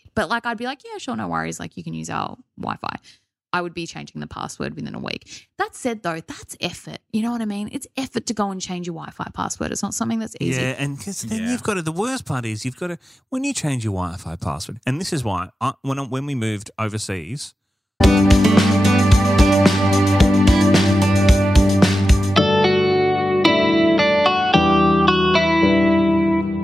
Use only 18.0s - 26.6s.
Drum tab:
HH |xxxx-xxxxxxx--xx|xxxx-xxxx-xx--xx|----------------|----------------|
SD |--o-o-------o---|--o-o-------o---|----------------|----------------|
BD |o-o-----o-o-----|o-o-----o-o---o-|----------------|----------------|